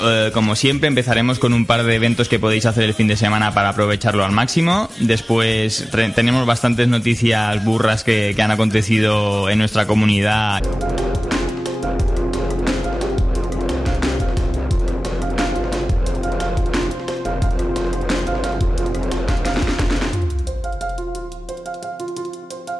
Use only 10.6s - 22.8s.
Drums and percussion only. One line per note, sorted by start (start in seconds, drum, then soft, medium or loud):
10.64 closed hi-hat medium
10.72 closed hi-hat soft
10.81 closed hi-hat medium
10.89 closed hi-hat soft
10.98 snare loud
10.98 closed hi-hat medium
11.15 kick medium
11.15 closed hi-hat medium
11.23 closed hi-hat soft
11.32 snare loud
11.32 closed hi-hat medium
11.40 closed hi-hat soft
11.49 closed hi-hat medium
11.57 snare soft
11.66 snare loud
11.66 closed hi-hat medium
11.66 open hi-hat medium
11.74 closed hi-hat soft
11.83 closed hi-hat medium
12.00 kick loud
12.00 closed hi-hat medium
12.08 closed hi-hat soft
12.16 cross-stick soft
12.16 closed hi-hat medium
12.33 snare loud
12.33 closed hi-hat medium
12.42 snare soft
12.50 cross-stick soft
12.50 closed hi-hat medium
12.59 closed hi-hat soft
12.67 snare loud
12.67 closed hi-hat medium
12.76 snare medium
12.76 closed hi-hat soft
12.84 closed hi-hat medium
12.93 snare soft
13.01 snare loud
13.01 closed hi-hat medium
13.10 closed hi-hat soft
13.18 kick loud
13.18 closed hi-hat medium
13.35 closed hi-hat medium
13.44 closed hi-hat soft
13.52 cross-stick soft
13.52 closed hi-hat medium
13.61 closed hi-hat soft
13.69 snare loud
13.69 closed hi-hat medium
13.86 kick medium
13.86 cross-stick soft
13.86 snare soft
13.86 closed hi-hat medium
13.95 closed hi-hat soft
14.03 snare loud
14.03 closed hi-hat medium
14.12 closed hi-hat soft
14.20 kick medium
14.20 closed hi-hat medium
14.28 snare soft
14.37 kick loud
14.37 snare loud
14.37 closed hi-hat medium
14.37 open hi-hat medium
14.45 closed hi-hat soft
14.54 closed hi-hat medium
14.71 kick loud
14.71 closed hi-hat medium
14.79 closed hi-hat soft
14.88 cross-stick soft
14.88 closed hi-hat medium
15.05 snare loud
15.05 closed hi-hat medium
15.13 snare soft
15.22 cross-stick soft
15.22 closed hi-hat medium
15.30 closed hi-hat soft
15.39 snare loud
15.39 closed hi-hat medium
15.47 snare medium
15.47 closed hi-hat soft
15.56 closed hi-hat medium
15.64 snare soft
15.72 snare loud
15.72 snare soft
15.72 closed hi-hat medium
15.81 closed hi-hat soft
15.89 kick loud
15.89 closed hi-hat medium
16.06 closed hi-hat medium
16.15 closed hi-hat soft
16.23 closed hi-hat medium
16.32 closed hi-hat soft
16.40 snare loud
16.40 closed hi-hat medium
16.57 kick medium
16.57 closed hi-hat medium
16.66 closed hi-hat soft
16.74 snare loud
16.74 closed hi-hat medium
16.83 closed hi-hat soft
16.91 closed hi-hat medium
17.00 snare soft
17.08 snare loud
17.08 closed hi-hat medium
17.08 open hi-hat medium
17.17 closed hi-hat soft
17.25 closed hi-hat medium
17.42 kick loud
17.42 closed hi-hat medium
17.51 closed hi-hat soft
17.59 cross-stick soft
17.59 closed hi-hat medium
17.76 snare loud
17.76 closed hi-hat medium
17.84 snare soft
17.93 cross-stick soft
17.93 closed hi-hat medium
18.01 closed hi-hat soft
18.10 snare loud
18.10 closed hi-hat medium
18.18 snare medium
18.18 closed hi-hat soft
18.27 closed hi-hat medium
18.35 snare soft
18.44 snare loud
18.44 closed hi-hat medium
18.44 closed hi-hat loud
18.52 closed hi-hat soft
18.61 kick loud
18.61 closed hi-hat medium
18.78 closed hi-hat medium
18.78 closed hi-hat loud
18.86 closed hi-hat soft
18.95 cross-stick medium
18.95 closed hi-hat medium
19.03 closed hi-hat soft
19.11 snare loud
19.11 closed hi-hat loud
19.11 closed hi-hat medium
19.28 kick medium
19.28 cross-stick soft
19.28 snare soft
19.28 snare loud
19.28 closed hi-hat medium
19.37 closed hi-hat soft
19.45 snare medium
19.45 closed hi-hat medium
19.45 closed hi-hat loud
19.54 snare medium
19.54 closed hi-hat soft
19.62 kick medium
19.62 closed hi-hat medium
19.68 snare medium
19.71 snare soft
19.79 kick loud
19.79 snare medium
19.79 snare loud
19.79 closed hi-hat loud
19.79 open hi-hat medium
19.88 snare medium
19.88 closed hi-hat soft
19.96 closed hi-hat medium
20.02 snare loud
20.13 closed hi-hat medium
20.22 closed hi-hat soft
20.30 closed hi-hat medium
20.39 closed hi-hat soft
20.47 closed hi-hat medium
20.64 closed hi-hat medium
20.72 closed hi-hat soft
20.81 closed hi-hat medium
20.89 closed hi-hat soft
20.98 closed hi-hat medium
21.15 closed hi-hat loud
21.32 closed hi-hat medium
21.49 closed hi-hat medium
21.57 closed hi-hat soft
21.66 closed hi-hat medium
21.74 closed hi-hat soft
21.83 closed hi-hat medium
22.00 closed hi-hat medium
22.08 closed hi-hat soft
22.16 closed hi-hat medium
22.25 closed hi-hat soft
22.33 closed hi-hat medium
22.50 closed hi-hat medium
22.67 closed hi-hat medium